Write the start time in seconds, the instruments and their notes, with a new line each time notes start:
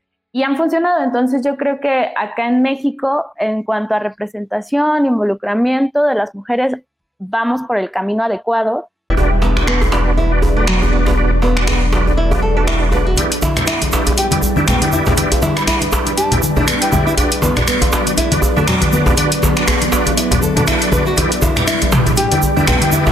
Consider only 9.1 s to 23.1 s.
Already playing: ambient pad D4 B4
9.17 sub bass E1, ambient pad F#3 B3 D5, tonewheel organ D4 F#4 B4 D5, djembe tone
9.42 nylon-string guitar B3, djembe slap
9.56 tonewheel organ D4 F#4 B4 D5, finger snap, djembe tone
9.67 nylon-string guitar B3, finger snap
9.81 djembe tone
9.92 tonewheel organ D4 F#4 B4 D5, djembe slap
10.17 nylon-string guitar E4, djembe tone
10.31 tonewheel organ D4 F#4 B4 D5
10.42 djembe tone
10.56 nylon-string guitar A3, tonewheel organ D4 F#4 B4 D5
10.67 nylon-string guitar F#3, finger snap
10.82 tonewheel organ D4 F#4 B4 D5, djembe tone
10.92 nylon-string guitar B3
11.06 nylon-string guitar B3, djembe slap, djembe tone
11.17 tonewheel organ D4 F#4 B4 D5, ambient pad A4
11.42 nylon-string guitar B3, djembe slap, djembe tone
11.57 tonewheel organ D4 F#4 B4 D5, finger snap
11.67 nylon-string guitar B3, finger snap, djembe tone
11.92 tonewheel organ D4 F#4 B4 D5, djembe slap
12.07 djembe tone
12.17 nylon-string guitar E4
12.31 tonewheel organ D4 F#4 B4 D5, djembe tone
12.42 nylon-string guitar A4
12.57 tonewheel organ D4 F#4 B4 D5, nylon-string guitar A4
12.67 nylon-string guitar E4, finger snap, djembe tone
12.92 tonewheel organ D4 F#4 B4 D5, nylon-string guitar B4, djembe tone
13.07 nylon-string guitar F#4
13.17 sub bass E1, ambient pad G3 D4 E4 B4 D5, tonewheel organ E4 G4 B4 D5, closed hi-hat, muted conga, djembe tone, high conga, shaker
13.32 closed hi-hat, shaker
13.42 nylon-string guitar E4, muted conga, djembe slap, djembe tone, high conga, shaker
13.56 sub bass E1, tonewheel organ E4 G4 B4 D5, finger snap, closed hi-hat, low conga, shaker
13.66 nylon-string guitar E4, finger snap, closed hi-hat, shaker
13.82 closed hi-hat, muted conga, djembe tone, shaker
13.92 sub bass E1, tonewheel organ E4 G4 B4 D5, djembe slap, shaker
14.06 closed hi-hat, muted conga, djembe tone, shaker
14.17 nylon-string guitar G4, bansuri G5, closed hi-hat, shaker
14.31 tonewheel organ E4 G4 B4 D5, bansuri G5, closed hi-hat, muted conga, high conga, shaker
14.42 sub bass E1, djembe tone, shaker
14.56 nylon-string guitar D4, tonewheel organ E4 G4 B4 D5, high conga, shaker
14.67 nylon-string guitar B3, bansuri G5, finger snap, closed hi-hat, muted conga, djembe tone, low conga, shaker
14.81 tonewheel organ E4 G4 B4 D5, bansuri G5, closed hi-hat, high conga, shaker
14.92 nylon-string guitar E4, muted conga, high conga, shaker
15.06 nylon-string guitar E4, djembe slap, djembe tone, low conga, shaker
15.17 sub bass E1, tonewheel organ E4 G4 B4 D5, closed hi-hat, muted conga, high conga, shaker
15.32 closed hi-hat, djembe tone, shaker
15.42 nylon-string guitar E4, muted conga, djembe slap, high conga, shaker
15.56 sub bass E1, tonewheel organ E4 G4 B4 D5, bansuri B5, finger snap, closed hi-hat, shaker
15.67 nylon-string guitar E4, bansuri B5, finger snap, closed hi-hat, djembe tone, shaker
15.81 closed hi-hat, muted conga, shaker
15.92 sub bass E1, tonewheel organ E4 G4 B4 D5, djembe slap, djembe tone, shaker
16.06 closed hi-hat, muted conga, shaker
16.17 nylon-string guitar G4, bansuri A5, closed hi-hat, shaker
16.31 tonewheel organ E4 G4 B4 D5, closed hi-hat, muted conga, djembe tone, low conga, shaker
16.42 sub bass E1, high conga, shaker
16.56 nylon-string guitar D4, tonewheel organ E4 G4 B4 D5, djembe tone, high conga, low conga, shaker
16.67 nylon-string guitar B3, finger snap, closed hi-hat, muted conga, shaker
16.81 tonewheel organ E4 G4 B4 D5, bansuri G5, closed hi-hat, shaker
16.92 nylon-string guitar E4, bansuri G5, muted conga, high conga, djembe tone, low conga, shaker
17.07 nylon-string guitar E4, shaker
17.17 sub bass E1, ambient pad F#3 B3, tonewheel organ D4 F#4 B4 D5, closed hi-hat, muted conga, djembe tone, high conga, shaker
17.31 closed hi-hat, shaker
17.42 nylon-string guitar B3, djembe slap, muted conga, high conga, shaker
17.56 sub bass E1, tonewheel organ D4 F#4 B4 D5, finger snap, closed hi-hat, djembe tone, low conga, shaker
17.67 nylon-string guitar B3, finger snap, closed hi-hat, shaker
17.81 closed hi-hat, muted conga, djembe tone, shaker
17.92 sub bass E1, tonewheel organ D4 F#4 B4 D5, djembe slap, shaker
18.06 closed hi-hat, muted conga, shaker
18.17 nylon-string guitar E4, closed hi-hat, djembe tone, shaker
18.32 tonewheel organ D4 F#4 B4 D5, closed hi-hat, muted conga, high conga, shaker
18.42 sub bass E1, djembe tone, shaker
18.56 nylon-string guitar A3, tonewheel organ D4 F#4 B4 D5, high conga, shaker
18.67 nylon-string guitar F#3, finger snap, closed hi-hat, muted conga, low conga, shaker
18.81 tonewheel organ D4 F#4 B4 D5, closed hi-hat, high conga, djembe tone, shaker
18.92 nylon-string guitar B3, muted conga, high conga, shaker
19.06 nylon-string guitar B3, djembe slap, djembe tone, low conga, shaker
19.17 sub bass E1, tonewheel organ D4 F#4 B4 D5, closed hi-hat, muted conga, high conga, shaker
19.32 closed hi-hat, shaker
19.42 nylon-string guitar B3, muted conga, djembe slap, high conga, djembe tone, shaker
19.56 sub bass E1, tonewheel organ D4 F#4 B4 D5, finger snap, closed hi-hat, shaker
19.67 nylon-string guitar B3, finger snap, closed hi-hat, djembe tone, shaker
19.82 closed hi-hat, muted conga, shaker
19.92 sub bass E1, tonewheel organ D4 F#4 B4 D5, djembe slap, shaker
20.06 closed hi-hat, muted conga, djembe tone, shaker
20.17 nylon-string guitar E4, closed hi-hat, shaker
20.31 tonewheel organ D4 F#4 B4 D5, closed hi-hat, muted conga, djembe tone, low conga, shaker
20.42 sub bass E1, nylon-string guitar A4, high conga, shaker
20.56 tonewheel organ D4 F#4 B4 D5, nylon-string guitar A4, closed hi-hat, high conga, low conga, shaker
20.67 nylon-string guitar E4, finger snap, closed hi-hat, djembe tone, shaker
20.80 sub bass B1, closed hi-hat, shaker
20.92 sub bass E2, tonewheel organ D4 F#4 B4 D5, nylon-string guitar B4, muted conga, djembe tone, high conga, low conga, shaker
21.06 nylon-string guitar F#4, shaker
21.17 sub bass E1, ambient pad G3 D4 E4, tonewheel organ E4 G4 B4 D5, closed hi-hat, muted conga, djembe tone, high conga, shaker
21.32 closed hi-hat, shaker
21.42 nylon-string guitar E4, djembe slap, muted conga, djembe tone, high conga, shaker
21.56 sub bass E1, tonewheel organ E4 G4 B4 D5, finger snap, closed hi-hat, low conga, shaker
21.67 nylon-string guitar E4, finger snap, closed hi-hat, shaker
21.81 closed hi-hat, muted conga, djembe tone, shaker
21.92 sub bass E1, tonewheel organ E4 G4 B4 D5, mid tom, djembe slap, shaker
22.06 closed hi-hat, muted conga, djembe tone, shaker
22.16 nylon-string guitar G4, bansuri G5, closed hi-hat, shaker
22.31 tonewheel organ E4 G4 B4 D5, bansuri G5, closed hi-hat, muted conga, high conga, shaker
22.42 sub bass E1, djembe tone, shaker
22.56 nylon-string guitar D4, tonewheel organ E4 G4 B4 D5, high conga, shaker
22.67 nylon-string guitar B3, bansuri G5, finger snap, closed hi-hat, muted conga, djembe tone, low conga, shaker
22.81 tonewheel organ E4 G4 B4 D5, bansuri G5, closed hi-hat, high conga, shaker
22.92 nylon-string guitar E4, muted conga, high conga, shaker
23.06 nylon-string guitar E4, djembe slap, djembe tone, low conga, shaker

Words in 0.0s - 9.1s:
Y han funcionado. Entonces yo creo que acá en México, en cuanto a representación, involucramiento de las mujeres, vamos por el camino adecuado.